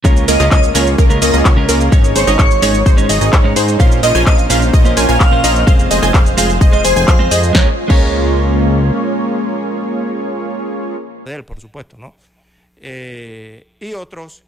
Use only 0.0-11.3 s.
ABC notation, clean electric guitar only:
X:1
M:4/4
L:1/16
Q:1/4=128
K:Db
V:1 name="Clean electric guitar"
[D,A,DFB]3 [D,A,DFB]2 z [D,A,DFB] z2 [D,A,DFB] z3 [D,A,DFB] z2 | [A,,A,DEd]3 [A,,A,DEd]2 z [A,,A,DEd] z2 [A,,A,DEd] z3 [A,,A,DEd] z2 | [B,,B,DFc]3 [B,,B,DFc]2 z [B,,B,DFc] z2 [B,,B,DFc] z3 [B,,B,DFc] z2 | [A,CFc]3 [A,CFc]2 z [A,CFc] z2 [A,CFc] z3 [A,CFc] z2 |
[A,DFB] z2 [A,DFB]12- [A,DFB]- | [A,DFB]16 |]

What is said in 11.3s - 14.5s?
de él, por supuesto, ¿no? Eh, y otros